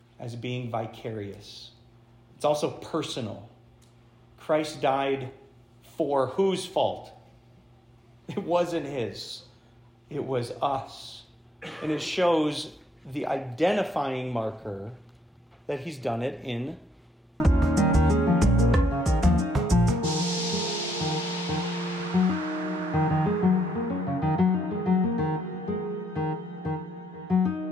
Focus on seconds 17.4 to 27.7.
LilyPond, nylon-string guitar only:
\new Staff \with { instrumentName = "Nylon-string guitar" } { \clef bass \time 4/4 \key bes \phrygian \tempo 4 = 93 ees'8 ees16 ees16 aes16 f16 r16 bes16 des'16 des16 ees16 f16 ees'16 aes16 f16 bes16 | ees16 r8 aes8. ees16 r8 ees16 r8. ges16 ees'8~ | ees'8 ees16 ees16 aes16 ges16 r16 bes16 des'16 des16 ees16 ges16 ees'16 aes16 ges16 bes16 | ees16 r8 aes8. ees16 r8 ees16 r8. ges16 ees'8 | }